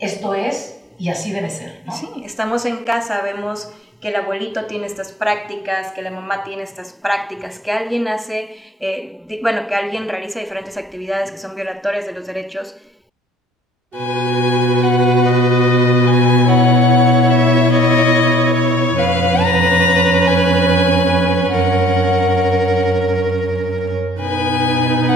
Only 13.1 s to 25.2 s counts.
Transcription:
13.97 18.94 B2 soft
13.97 16.44 F#4 soft
13.97 16.44 B4 soft
13.97 14.85 G#5 medium
14.83 15.26 F#5 soft
15.25 16.09 D#5 soft
16.07 16.50 G#5 medium
16.48 18.94 E4 soft
16.48 18.94 C#5 soft
16.48 17.32 F#5 soft
17.30 17.72 E5 medium
17.70 18.52 D#5 medium
18.53 19.00 C#5 medium
18.97 21.50 F2 medium
18.97 23.95 C#4 medium
18.97 21.51 B4 medium
18.97 19.44 F5 medium
19.42 20.29 A#5 medium
20.27 21.52 G#5 medium
21.53 23.95 F#2 soft
21.53 23.95 A#4 soft
21.53 22.83 F#5 soft
24.20 25.16 B2 soft
24.20 25.16 D#4 soft
24.20 25.16 B4 soft
24.20 25.10 G#5 medium
25.08 25.16 F#5 soft

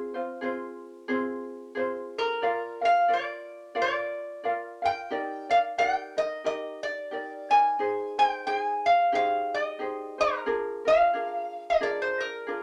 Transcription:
0.00 0.14 C4 medium
0.00 0.14 F4 medium
0.00 0.14 G#4 medium
0.00 0.13 C5 medium
0.14 0.41 C4 soft
0.14 0.41 F4 soft
0.14 0.42 C5 medium
0.41 1.08 C4 medium
0.41 1.09 F4 medium
0.41 1.07 G#4 medium
0.41 1.08 C5 medium
1.08 1.74 C4 medium
1.08 1.76 F4 medium
1.08 1.74 G#4 medium
1.08 1.76 C5 medium
1.75 2.42 C4 medium
1.75 2.43 F4 medium
1.75 2.42 G#4 medium
1.75 2.43 C5 medium
2.18 2.85 A#4 medium
2.42 2.82 F4 medium
2.42 2.81 A#4 medium
2.42 2.81 D5 medium
2.42 2.80 F5 medium
2.81 3.08 F4 soft
2.81 3.08 A#4 soft
2.81 3.09 F5 soft
2.81 3.12 F5 medium
3.08 3.74 F4 medium
3.08 3.76 A#4 medium
3.08 3.74 D5 medium
3.08 3.75 F5 medium
3.13 3.80 D5 medium
3.75 4.43 F4 medium
3.75 4.45 A#4 medium
3.75 4.43 D5 medium
3.75 4.43 F5 medium
3.82 4.88 D5 medium
4.44 4.83 F4 medium
4.44 4.82 A#4 medium
4.44 4.82 D5 medium
4.44 4.81 F5 medium
4.82 5.11 F4 soft
4.82 5.10 A#4 soft
4.82 5.10 F5 soft
4.82 5.50 G5 medium
5.11 5.50 D#4 medium
5.11 5.49 G4 medium
5.11 5.49 A#4 medium
5.11 5.48 D5 medium
5.49 5.77 D#4 soft
5.49 5.78 A#4 soft
5.49 5.77 D5 soft
5.49 5.58 F5 medium
5.78 6.16 D#4 medium
5.78 6.16 G4 medium
5.78 6.15 A#4 medium
5.78 6.17 D5 medium
5.78 6.18 G5 medium
6.17 6.44 D#4 soft
6.17 6.44 A#4 soft
6.17 6.45 D#5 medium
6.44 7.12 D#4 medium
6.44 7.11 G4 medium
6.44 7.11 A#4 medium
6.44 6.83 D#5 medium
6.83 7.52 D5 medium
7.11 7.50 D#4 medium
7.11 7.50 G4 soft
7.11 7.50 A#4 medium
7.11 7.49 D5 medium
7.50 7.78 D#4 soft
7.50 7.78 A#4 soft
7.50 7.78 D5 soft
7.50 8.18 G#5 medium
7.79 8.17 D#4 medium
7.79 8.18 G#4 medium
7.79 8.17 C5 medium
8.18 8.46 D#4 soft
8.18 8.46 G#4 soft
8.18 8.46 C5 soft
8.18 8.46 G5 loud
8.47 9.12 D#4 medium
8.47 9.13 G#4 medium
8.47 9.13 C5 medium
8.47 8.86 G#5 medium
8.86 9.14 F5 medium
9.12 9.78 D#4 medium
9.12 9.78 G4 medium
9.12 9.79 G#4 medium
9.12 9.80 C5 medium
9.12 9.53 F5 medium
9.54 10.21 D#5 medium
9.79 10.18 D#4 medium
9.79 10.18 G4 medium
9.79 10.18 G#4 medium
9.79 10.17 C5 medium
10.18 10.46 D#4 soft
10.18 10.45 G#4 soft
10.18 10.88 A#4 medium
10.18 10.46 C5 soft
10.46 10.85 D4 medium
10.46 10.85 F4 medium
10.46 10.85 G#4 medium
10.46 10.84 A#4 medium
10.85 11.13 D4 soft
10.85 11.14 F4 soft
10.85 11.13 A#4 soft
10.85 11.63 F5 loud
11.13 11.79 D4 medium
11.13 11.81 F4 medium
11.13 11.80 G#4 medium
11.13 11.81 A#4 medium
11.70 11.82 D#5 medium
11.81 12.47 D4 medium
11.81 12.48 F4 medium
11.81 12.45 G#4 medium
11.81 12.48 A#4 medium
11.81 12.01 D5 medium
12.02 12.20 C5 medium
12.20 12.62 A#4 medium
12.47 12.62 D4 medium
12.47 12.62 F4 medium
12.47 12.62 G#4 medium
12.47 12.62 A#4 medium

